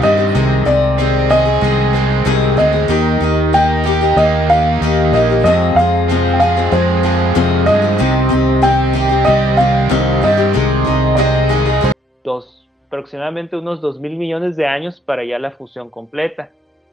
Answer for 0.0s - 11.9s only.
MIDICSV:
0, 0, Header, 1, 7, 480
1, 0, Start_track
1, 0, Key_signature, -4, "minor"
1, 0, Tempo, 637620
1, 262, Time_signature, 4, 2, 24, 8
1, 8976, End_track
2, 0, Start_track
2, 0, Title_t, "Grand piano"
2, 0, Program_c, 0, 0
2, 26, Note_on_c, 0, 75, 96
2, 499, Note_on_c, 0, 74, 82
2, 519, Note_off_c, 0, 75, 0
2, 951, Note_off_c, 0, 74, 0
2, 983, Note_on_c, 0, 75, 92
2, 1929, Note_off_c, 0, 75, 0
2, 1940, Note_on_c, 0, 75, 77
2, 2666, Note_on_c, 0, 79, 87
2, 2684, Note_off_c, 0, 75, 0
2, 3115, Note_off_c, 0, 79, 0
2, 3140, Note_on_c, 0, 75, 85
2, 3365, Note_off_c, 0, 75, 0
2, 3386, Note_on_c, 0, 77, 90
2, 3865, Note_on_c, 0, 75, 72
2, 3880, Note_off_c, 0, 77, 0
2, 4085, Note_off_c, 0, 75, 0
2, 4096, Note_on_c, 0, 75, 89
2, 4339, Note_on_c, 0, 77, 99
2, 4348, Note_off_c, 0, 75, 0
2, 4768, Note_on_c, 0, 79, 56
2, 4782, Note_off_c, 0, 77, 0
2, 4815, Note_on_c, 0, 77, 82
2, 4823, Note_off_c, 0, 79, 0
2, 5063, Note_on_c, 0, 72, 70
2, 5068, Note_off_c, 0, 77, 0
2, 5514, Note_off_c, 0, 72, 0
2, 5769, Note_on_c, 0, 75, 86
2, 6494, Note_on_c, 0, 79, 82
2, 6519, Note_off_c, 0, 75, 0
2, 6962, Note_on_c, 0, 75, 85
2, 6995, Note_off_c, 0, 79, 0
2, 7196, Note_off_c, 0, 75, 0
2, 7206, Note_on_c, 0, 77, 75
2, 7706, Note_on_c, 0, 75, 76
2, 7711, Note_off_c, 0, 77, 0
2, 8976, Note_off_c, 0, 75, 0
2, 8976, End_track
3, 0, Start_track
3, 0, Title_t, "Upright piano"
3, 0, Program_c, 1, 0
3, 8395, Note_on_c, 1, 74, 63
3, 8424, Note_off_c, 1, 74, 0
3, 8427, Note_on_c, 1, 75, 90
3, 8892, Note_off_c, 1, 75, 0
3, 8914, Note_on_c, 1, 72, 70
3, 8976, Note_off_c, 1, 72, 0
3, 8976, End_track
4, 0, Start_track
4, 0, Title_t, "Tonewheel organ"
4, 0, Program_c, 2, 16
4, 2179, Note_on_c, 2, 67, 60
4, 2180, Note_on_c, 2, 75, 56
4, 2181, Note_on_c, 2, 82, 67
4, 2185, Note_on_c, 2, 70, 57
4, 4084, Note_off_c, 2, 67, 0
4, 4084, Note_off_c, 2, 75, 0
4, 4085, Note_off_c, 2, 82, 0
4, 4087, Note_off_c, 2, 70, 0
4, 4103, Note_on_c, 2, 77, 55
4, 4105, Note_on_c, 2, 84, 66
4, 4109, Note_on_c, 2, 68, 60
4, 4112, Note_on_c, 2, 72, 59
4, 6006, Note_off_c, 2, 77, 0
4, 6008, Note_on_c, 2, 67, 61
4, 6009, Note_off_c, 2, 68, 0
4, 6013, Note_on_c, 2, 75, 59
4, 7918, Note_off_c, 2, 67, 0
4, 7921, Note_off_c, 2, 75, 0
4, 7947, Note_on_c, 2, 75, 56
4, 7951, Note_on_c, 2, 68, 59
4, 8976, Note_off_c, 2, 68, 0
4, 8976, Note_off_c, 2, 72, 0
4, 8976, Note_off_c, 2, 75, 0
4, 8976, Note_off_c, 2, 84, 0
4, 8976, End_track
5, 0, Start_track
5, 0, Title_t, "Steel-string acoustic guitar"
5, 0, Program_c, 3, 25
5, 14, Note_on_c, 3, 51, 50
5, 24, Note_on_c, 3, 60, 59
5, 31, Note_on_c, 3, 63, 52
5, 39, Note_on_c, 3, 67, 53
5, 122, Note_off_c, 3, 67, 0
5, 131, Note_on_c, 3, 67, 47
5, 136, Note_off_c, 3, 63, 0
5, 138, Note_off_c, 3, 51, 0
5, 143, Note_off_c, 3, 60, 0
5, 145, Note_on_c, 3, 63, 39
5, 154, Note_on_c, 3, 60, 36
5, 257, Note_off_c, 3, 67, 0
5, 259, Note_off_c, 3, 60, 0
5, 261, Note_on_c, 3, 48, 66
5, 263, Note_off_c, 3, 63, 0
5, 264, Note_on_c, 3, 51, 75
5, 264, Note_on_c, 3, 56, 68
5, 268, Note_on_c, 3, 60, 74
5, 276, Note_on_c, 3, 68, 76
5, 484, Note_off_c, 3, 51, 0
5, 491, Note_off_c, 3, 56, 0
5, 493, Note_on_c, 3, 51, 48
5, 498, Note_off_c, 3, 60, 0
5, 500, Note_on_c, 3, 56, 56
5, 502, Note_off_c, 3, 48, 0
5, 506, Note_off_c, 3, 68, 0
5, 507, Note_on_c, 3, 60, 64
5, 515, Note_on_c, 3, 68, 60
5, 735, Note_off_c, 3, 51, 0
5, 738, Note_on_c, 3, 48, 56
5, 741, Note_off_c, 3, 56, 0
5, 744, Note_on_c, 3, 51, 57
5, 745, Note_off_c, 3, 60, 0
5, 745, Note_off_c, 3, 68, 0
5, 750, Note_on_c, 3, 56, 64
5, 753, Note_on_c, 3, 60, 64
5, 754, Note_on_c, 3, 68, 68
5, 967, Note_off_c, 3, 51, 0
5, 975, Note_off_c, 3, 56, 0
5, 976, Note_on_c, 3, 51, 54
5, 981, Note_off_c, 3, 48, 0
5, 982, Note_off_c, 3, 60, 0
5, 984, Note_on_c, 3, 56, 57
5, 989, Note_off_c, 3, 68, 0
5, 991, Note_on_c, 3, 60, 57
5, 1003, Note_on_c, 3, 68, 68
5, 1084, Note_off_c, 3, 68, 0
5, 1093, Note_on_c, 3, 68, 46
5, 1094, Note_off_c, 3, 60, 0
5, 1099, Note_off_c, 3, 51, 0
5, 1103, Note_off_c, 3, 56, 0
5, 1103, Note_on_c, 3, 60, 42
5, 1113, Note_on_c, 3, 56, 36
5, 1214, Note_on_c, 3, 51, 54
5, 1217, Note_off_c, 3, 56, 0
5, 1218, Note_off_c, 3, 68, 0
5, 1223, Note_off_c, 3, 60, 0
5, 1226, Note_on_c, 3, 56, 55
5, 1235, Note_on_c, 3, 60, 64
5, 1238, Note_on_c, 3, 68, 62
5, 1445, Note_off_c, 3, 51, 0
5, 1454, Note_on_c, 3, 51, 51
5, 1456, Note_off_c, 3, 56, 0
5, 1464, Note_off_c, 3, 60, 0
5, 1465, Note_on_c, 3, 56, 51
5, 1471, Note_off_c, 3, 68, 0
5, 1473, Note_on_c, 3, 60, 50
5, 1478, Note_on_c, 3, 68, 59
5, 1691, Note_off_c, 3, 51, 0
5, 1693, Note_on_c, 3, 48, 74
5, 1696, Note_off_c, 3, 56, 0
5, 1699, Note_off_c, 3, 60, 0
5, 1700, Note_on_c, 3, 51, 68
5, 1703, Note_off_c, 3, 68, 0
5, 1705, Note_on_c, 3, 56, 81
5, 1708, Note_on_c, 3, 60, 80
5, 1712, Note_on_c, 3, 68, 85
5, 1925, Note_off_c, 3, 51, 0
5, 1934, Note_on_c, 3, 51, 52
5, 1937, Note_off_c, 3, 56, 0
5, 1938, Note_off_c, 3, 48, 0
5, 1943, Note_off_c, 3, 60, 0
5, 1946, Note_on_c, 3, 56, 50
5, 1948, Note_off_c, 3, 68, 0
5, 1952, Note_on_c, 3, 60, 60
5, 1958, Note_on_c, 3, 68, 57
5, 2044, Note_off_c, 3, 68, 0
5, 2053, Note_on_c, 3, 68, 42
5, 2056, Note_off_c, 3, 60, 0
5, 2059, Note_off_c, 3, 51, 0
5, 2065, Note_off_c, 3, 56, 0
5, 2065, Note_on_c, 3, 60, 37
5, 2075, Note_on_c, 3, 56, 32
5, 2169, Note_on_c, 3, 51, 71
5, 2175, Note_off_c, 3, 56, 0
5, 2178, Note_on_c, 3, 58, 70
5, 2179, Note_off_c, 3, 60, 0
5, 2179, Note_off_c, 3, 68, 0
5, 2182, Note_on_c, 3, 63, 67
5, 2184, Note_on_c, 3, 67, 75
5, 2404, Note_off_c, 3, 51, 0
5, 2413, Note_on_c, 3, 51, 56
5, 2415, Note_off_c, 3, 58, 0
5, 2423, Note_off_c, 3, 63, 0
5, 2424, Note_off_c, 3, 67, 0
5, 2424, Note_on_c, 3, 58, 49
5, 2433, Note_on_c, 3, 63, 59
5, 2436, Note_on_c, 3, 67, 57
5, 2648, Note_off_c, 3, 51, 0
5, 2657, Note_off_c, 3, 58, 0
5, 2657, Note_on_c, 3, 51, 60
5, 2660, Note_off_c, 3, 63, 0
5, 2663, Note_off_c, 3, 67, 0
5, 2666, Note_on_c, 3, 58, 70
5, 2669, Note_on_c, 3, 63, 63
5, 2672, Note_on_c, 3, 67, 65
5, 2879, Note_off_c, 3, 51, 0
5, 2888, Note_on_c, 3, 51, 56
5, 2893, Note_off_c, 3, 58, 0
5, 2898, Note_off_c, 3, 63, 0
5, 2902, Note_on_c, 3, 58, 56
5, 2905, Note_off_c, 3, 67, 0
5, 2907, Note_on_c, 3, 63, 52
5, 2914, Note_on_c, 3, 67, 67
5, 3009, Note_off_c, 3, 67, 0
5, 3016, Note_off_c, 3, 51, 0
5, 3018, Note_on_c, 3, 67, 47
5, 3022, Note_off_c, 3, 63, 0
5, 3023, Note_off_c, 3, 58, 0
5, 3032, Note_on_c, 3, 63, 46
5, 3043, Note_on_c, 3, 58, 38
5, 3136, Note_off_c, 3, 58, 0
5, 3141, Note_off_c, 3, 67, 0
5, 3141, Note_on_c, 3, 51, 54
5, 3145, Note_off_c, 3, 63, 0
5, 3145, Note_on_c, 3, 58, 63
5, 3154, Note_on_c, 3, 63, 55
5, 3164, Note_on_c, 3, 67, 59
5, 3375, Note_off_c, 3, 51, 0
5, 3381, Note_off_c, 3, 58, 0
5, 3384, Note_on_c, 3, 51, 54
5, 3389, Note_off_c, 3, 63, 0
5, 3390, Note_on_c, 3, 58, 46
5, 3394, Note_off_c, 3, 67, 0
5, 3397, Note_on_c, 3, 63, 49
5, 3409, Note_on_c, 3, 67, 59
5, 3620, Note_off_c, 3, 51, 0
5, 3628, Note_off_c, 3, 58, 0
5, 3629, Note_on_c, 3, 51, 70
5, 3631, Note_off_c, 3, 63, 0
5, 3636, Note_on_c, 3, 58, 71
5, 3637, Note_off_c, 3, 67, 0
5, 3639, Note_on_c, 3, 63, 69
5, 3645, Note_on_c, 3, 67, 77
5, 3856, Note_off_c, 3, 51, 0
5, 3865, Note_off_c, 3, 58, 0
5, 3865, Note_on_c, 3, 51, 51
5, 3872, Note_off_c, 3, 63, 0
5, 3874, Note_on_c, 3, 58, 51
5, 3875, Note_off_c, 3, 67, 0
5, 3883, Note_on_c, 3, 63, 57
5, 3891, Note_on_c, 3, 67, 57
5, 3978, Note_off_c, 3, 67, 0
5, 3985, Note_off_c, 3, 51, 0
5, 3987, Note_on_c, 3, 67, 41
5, 3990, Note_off_c, 3, 58, 0
5, 3990, Note_off_c, 3, 63, 0
5, 3999, Note_on_c, 3, 63, 44
5, 4009, Note_on_c, 3, 58, 35
5, 4106, Note_off_c, 3, 67, 0
5, 4106, Note_on_c, 3, 41, 68
5, 4108, Note_on_c, 3, 48, 74
5, 4111, Note_off_c, 3, 58, 0
5, 4112, Note_off_c, 3, 63, 0
5, 4114, Note_on_c, 3, 53, 69
5, 4114, Note_on_c, 3, 56, 77
5, 4121, Note_on_c, 3, 60, 84
5, 4122, Note_on_c, 3, 68, 72
5, 4337, Note_off_c, 3, 53, 0
5, 4346, Note_off_c, 3, 41, 0
5, 4347, Note_off_c, 3, 48, 0
5, 4347, Note_on_c, 3, 53, 49
5, 4350, Note_off_c, 3, 56, 0
5, 4353, Note_off_c, 3, 60, 0
5, 4354, Note_off_c, 3, 68, 0
5, 4358, Note_on_c, 3, 56, 58
5, 4363, Note_on_c, 3, 60, 58
5, 4372, Note_on_c, 3, 68, 58
5, 4586, Note_off_c, 3, 53, 0
5, 4588, Note_on_c, 3, 41, 69
5, 4592, Note_off_c, 3, 56, 0
5, 4593, Note_off_c, 3, 60, 0
5, 4593, Note_on_c, 3, 48, 60
5, 4595, Note_on_c, 3, 53, 68
5, 4596, Note_off_c, 3, 68, 0
5, 4600, Note_on_c, 3, 56, 62
5, 4602, Note_on_c, 3, 60, 65
5, 4605, Note_on_c, 3, 68, 74
5, 4809, Note_off_c, 3, 53, 0
5, 4818, Note_off_c, 3, 56, 0
5, 4818, Note_on_c, 3, 53, 58
5, 4824, Note_off_c, 3, 60, 0
5, 4827, Note_off_c, 3, 41, 0
5, 4827, Note_on_c, 3, 56, 64
5, 4829, Note_off_c, 3, 48, 0
5, 4833, Note_on_c, 3, 60, 57
5, 4834, Note_off_c, 3, 68, 0
5, 4843, Note_on_c, 3, 68, 65
5, 4933, Note_off_c, 3, 68, 0
5, 4939, Note_off_c, 3, 60, 0
5, 4942, Note_off_c, 3, 53, 0
5, 4942, Note_on_c, 3, 68, 46
5, 4946, Note_off_c, 3, 56, 0
5, 4948, Note_on_c, 3, 60, 48
5, 4958, Note_on_c, 3, 56, 44
5, 4961, Note_on_c, 3, 53, 43
5, 5047, Note_off_c, 3, 53, 0
5, 5051, Note_off_c, 3, 56, 0
5, 5056, Note_on_c, 3, 53, 52
5, 5060, Note_off_c, 3, 60, 0
5, 5060, Note_on_c, 3, 56, 56
5, 5064, Note_off_c, 3, 68, 0
5, 5069, Note_on_c, 3, 60, 68
5, 5079, Note_on_c, 3, 68, 62
5, 5285, Note_off_c, 3, 53, 0
5, 5294, Note_off_c, 3, 56, 0
5, 5294, Note_on_c, 3, 53, 60
5, 5301, Note_off_c, 3, 60, 0
5, 5303, Note_on_c, 3, 56, 54
5, 5306, Note_off_c, 3, 68, 0
5, 5310, Note_on_c, 3, 60, 49
5, 5315, Note_on_c, 3, 68, 59
5, 5529, Note_off_c, 3, 53, 0
5, 5532, Note_off_c, 3, 56, 0
5, 5532, Note_on_c, 3, 41, 75
5, 5535, Note_on_c, 3, 48, 78
5, 5536, Note_off_c, 3, 68, 0
5, 5537, Note_off_c, 3, 60, 0
5, 5538, Note_on_c, 3, 53, 71
5, 5541, Note_on_c, 3, 56, 70
5, 5545, Note_on_c, 3, 68, 84
5, 5546, Note_on_c, 3, 60, 82
5, 5758, Note_off_c, 3, 53, 0
5, 5763, Note_off_c, 3, 56, 0
5, 5767, Note_on_c, 3, 53, 54
5, 5772, Note_on_c, 3, 56, 57
5, 5774, Note_off_c, 3, 60, 0
5, 5779, Note_off_c, 3, 41, 0
5, 5780, Note_off_c, 3, 68, 0
5, 5781, Note_off_c, 3, 48, 0
5, 5783, Note_on_c, 3, 60, 49
5, 5789, Note_on_c, 3, 68, 61
5, 5877, Note_off_c, 3, 68, 0
5, 5883, Note_off_c, 3, 60, 0
5, 5886, Note_on_c, 3, 68, 47
5, 5892, Note_on_c, 3, 60, 46
5, 5894, Note_off_c, 3, 56, 0
5, 5897, Note_off_c, 3, 53, 0
5, 5903, Note_on_c, 3, 56, 41
5, 5909, Note_on_c, 3, 53, 37
5, 6009, Note_off_c, 3, 60, 0
5, 6009, Note_on_c, 3, 48, 62
5, 6010, Note_off_c, 3, 53, 0
5, 6013, Note_on_c, 3, 51, 80
5, 6015, Note_off_c, 3, 56, 0
5, 6016, Note_off_c, 3, 68, 0
5, 6018, Note_on_c, 3, 60, 73
5, 6023, Note_on_c, 3, 63, 75
5, 6023, Note_on_c, 3, 67, 81
5, 6232, Note_off_c, 3, 51, 0
5, 6241, Note_off_c, 3, 60, 0
5, 6241, Note_on_c, 3, 51, 63
5, 6250, Note_on_c, 3, 60, 58
5, 6251, Note_off_c, 3, 63, 0
5, 6257, Note_off_c, 3, 48, 0
5, 6260, Note_off_c, 3, 67, 0
5, 6260, Note_on_c, 3, 63, 62
5, 6269, Note_on_c, 3, 67, 66
5, 6483, Note_off_c, 3, 51, 0
5, 6487, Note_on_c, 3, 48, 67
5, 6489, Note_off_c, 3, 60, 0
5, 6492, Note_off_c, 3, 63, 0
5, 6492, Note_on_c, 3, 51, 64
5, 6496, Note_off_c, 3, 67, 0
5, 6498, Note_on_c, 3, 60, 73
5, 6501, Note_on_c, 3, 63, 68
5, 6505, Note_on_c, 3, 67, 72
5, 6716, Note_off_c, 3, 51, 0
5, 6725, Note_on_c, 3, 51, 64
5, 6728, Note_off_c, 3, 60, 0
5, 6731, Note_off_c, 3, 63, 0
5, 6737, Note_off_c, 3, 48, 0
5, 6737, Note_on_c, 3, 60, 60
5, 6739, Note_off_c, 3, 67, 0
5, 6740, Note_on_c, 3, 63, 65
5, 6748, Note_on_c, 3, 67, 66
5, 6836, Note_off_c, 3, 67, 0
5, 6845, Note_on_c, 3, 67, 50
5, 6849, Note_off_c, 3, 63, 0
5, 6856, Note_off_c, 3, 51, 0
5, 6858, Note_on_c, 3, 63, 46
5, 6862, Note_off_c, 3, 60, 0
5, 6870, Note_on_c, 3, 60, 41
5, 6959, Note_on_c, 3, 51, 56
5, 6960, Note_off_c, 3, 60, 0
5, 6969, Note_off_c, 3, 63, 0
5, 6969, Note_on_c, 3, 60, 54
5, 6976, Note_off_c, 3, 67, 0
5, 6978, Note_on_c, 3, 63, 59
5, 6985, Note_on_c, 3, 67, 61
5, 7197, Note_off_c, 3, 51, 0
5, 7206, Note_on_c, 3, 51, 48
5, 7208, Note_off_c, 3, 60, 0
5, 7217, Note_on_c, 3, 60, 58
5, 7220, Note_off_c, 3, 63, 0
5, 7224, Note_off_c, 3, 67, 0
5, 7229, Note_on_c, 3, 63, 60
5, 7233, Note_on_c, 3, 67, 60
5, 7441, Note_off_c, 3, 51, 0
5, 7447, Note_off_c, 3, 60, 0
5, 7448, Note_on_c, 3, 48, 66
5, 7450, Note_on_c, 3, 51, 78
5, 7452, Note_off_c, 3, 63, 0
5, 7454, Note_off_c, 3, 67, 0
5, 7456, Note_on_c, 3, 60, 72
5, 7461, Note_on_c, 3, 63, 81
5, 7463, Note_on_c, 3, 67, 79
5, 7681, Note_off_c, 3, 51, 0
5, 7690, Note_on_c, 3, 51, 46
5, 7691, Note_off_c, 3, 60, 0
5, 7697, Note_off_c, 3, 48, 0
5, 7697, Note_off_c, 3, 63, 0
5, 7700, Note_on_c, 3, 60, 54
5, 7705, Note_off_c, 3, 67, 0
5, 7706, Note_on_c, 3, 63, 50
5, 7715, Note_on_c, 3, 67, 50
5, 7799, Note_off_c, 3, 67, 0
5, 7808, Note_on_c, 3, 67, 54
5, 7810, Note_off_c, 3, 63, 0
5, 7818, Note_off_c, 3, 51, 0
5, 7819, Note_on_c, 3, 63, 43
5, 7820, Note_off_c, 3, 60, 0
5, 7829, Note_on_c, 3, 60, 34
5, 7928, Note_on_c, 3, 48, 66
5, 7933, Note_off_c, 3, 60, 0
5, 7934, Note_off_c, 3, 63, 0
5, 7934, Note_on_c, 3, 51, 65
5, 7936, Note_on_c, 3, 56, 78
5, 7937, Note_off_c, 3, 67, 0
5, 7943, Note_on_c, 3, 63, 76
5, 7945, Note_on_c, 3, 68, 64
5, 8156, Note_off_c, 3, 51, 0
5, 8165, Note_on_c, 3, 51, 53
5, 8168, Note_off_c, 3, 56, 0
5, 8175, Note_off_c, 3, 63, 0
5, 8177, Note_off_c, 3, 48, 0
5, 8177, Note_on_c, 3, 56, 49
5, 8181, Note_off_c, 3, 68, 0
5, 8184, Note_on_c, 3, 63, 65
5, 8190, Note_on_c, 3, 68, 56
5, 8405, Note_off_c, 3, 51, 0
5, 8407, Note_on_c, 3, 48, 65
5, 8409, Note_off_c, 3, 56, 0
5, 8412, Note_off_c, 3, 63, 0
5, 8413, Note_off_c, 3, 68, 0
5, 8414, Note_on_c, 3, 51, 66
5, 8418, Note_on_c, 3, 56, 85
5, 8421, Note_on_c, 3, 63, 79
5, 8422, Note_on_c, 3, 68, 77
5, 8642, Note_off_c, 3, 51, 0
5, 8651, Note_on_c, 3, 51, 73
5, 8652, Note_off_c, 3, 56, 0
5, 8657, Note_off_c, 3, 48, 0
5, 8659, Note_off_c, 3, 63, 0
5, 8661, Note_on_c, 3, 56, 73
5, 8664, Note_off_c, 3, 68, 0
5, 8668, Note_on_c, 3, 63, 70
5, 8675, Note_on_c, 3, 68, 71
5, 8765, Note_off_c, 3, 68, 0
5, 8774, Note_on_c, 3, 68, 54
5, 8778, Note_off_c, 3, 51, 0
5, 8778, Note_off_c, 3, 63, 0
5, 8784, Note_off_c, 3, 56, 0
5, 8787, Note_on_c, 3, 63, 47
5, 8800, Note_on_c, 3, 56, 46
5, 8890, Note_off_c, 3, 56, 0
5, 8890, Note_on_c, 3, 51, 63
5, 8898, Note_off_c, 3, 63, 0
5, 8899, Note_on_c, 3, 56, 59
5, 8900, Note_off_c, 3, 68, 0
5, 8907, Note_on_c, 3, 63, 68
5, 8915, Note_on_c, 3, 68, 70
5, 8976, Note_off_c, 3, 51, 0
5, 8976, Note_off_c, 3, 56, 0
5, 8976, Note_off_c, 3, 63, 0
5, 8976, Note_off_c, 3, 68, 0
5, 8976, End_track
6, 0, Start_track
6, 0, Title_t, "Overdriven electric guitar"
6, 0, Program_c, 4, 29
6, 0, Note_on_c, 4, 51, 58
6, 0, Note_on_c, 4, 60, 52
6, 0, Note_on_c, 4, 67, 75
6, 24, Note_on_c, 4, 55, 58
6, 261, Note_off_c, 4, 51, 0
6, 263, Note_off_c, 4, 55, 0
6, 264, Note_off_c, 4, 60, 0
6, 265, Note_off_c, 4, 67, 0
6, 6977, Note_on_c, 4, 55, 74
6, 7698, Note_off_c, 4, 55, 0
6, 7707, Note_on_c, 4, 55, 69
6, 7947, Note_off_c, 4, 55, 0
6, 8423, Note_on_c, 4, 60, 56
6, 8976, Note_off_c, 4, 60, 0
6, 8976, End_track
7, 0, Start_track
7, 0, Title_t, "Fingered electric bass"
7, 0, Program_c, 5, 33
7, 27, Note_on_c, 5, 43, 76
7, 250, Note_off_c, 5, 43, 0
7, 264, Note_on_c, 5, 36, 106
7, 489, Note_off_c, 5, 36, 0
7, 496, Note_on_c, 5, 36, 70
7, 1190, Note_off_c, 5, 36, 0
7, 1219, Note_on_c, 5, 36, 95
7, 1672, Note_off_c, 5, 36, 0
7, 1698, Note_on_c, 5, 36, 91
7, 1926, Note_off_c, 5, 36, 0
7, 1934, Note_on_c, 5, 38, 70
7, 2164, Note_off_c, 5, 38, 0
7, 2175, Note_on_c, 5, 39, 94
7, 2405, Note_off_c, 5, 39, 0
7, 2412, Note_on_c, 5, 39, 77
7, 3108, Note_off_c, 5, 39, 0
7, 3134, Note_on_c, 5, 39, 93
7, 3590, Note_off_c, 5, 39, 0
7, 3621, Note_on_c, 5, 39, 88
7, 3848, Note_off_c, 5, 39, 0
7, 3854, Note_on_c, 5, 34, 70
7, 4084, Note_off_c, 5, 34, 0
7, 4091, Note_on_c, 5, 41, 98
7, 4323, Note_off_c, 5, 41, 0
7, 4327, Note_on_c, 5, 41, 74
7, 5026, Note_off_c, 5, 41, 0
7, 5059, Note_on_c, 5, 41, 98
7, 5513, Note_off_c, 5, 41, 0
7, 5541, Note_on_c, 5, 41, 91
7, 5768, Note_off_c, 5, 41, 0
7, 5783, Note_on_c, 5, 43, 68
7, 6010, Note_off_c, 5, 43, 0
7, 6027, Note_on_c, 5, 36, 110
7, 6252, Note_off_c, 5, 36, 0
7, 6271, Note_on_c, 5, 36, 81
7, 6959, Note_off_c, 5, 36, 0
7, 6985, Note_on_c, 5, 36, 98
7, 7436, Note_off_c, 5, 36, 0
7, 7460, Note_on_c, 5, 36, 89
7, 7688, Note_off_c, 5, 36, 0
7, 7702, Note_on_c, 5, 43, 72
7, 7930, Note_off_c, 5, 43, 0
7, 7949, Note_on_c, 5, 36, 98
7, 8173, Note_off_c, 5, 36, 0
7, 8189, Note_on_c, 5, 36, 72
7, 8877, Note_off_c, 5, 36, 0
7, 8910, Note_on_c, 5, 36, 100
7, 8976, Note_off_c, 5, 36, 0
7, 8976, End_track
0, 0, End_of_file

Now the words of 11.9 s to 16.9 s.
dos, aproximadamente unos dos mil millones de años para ya la fusión completa.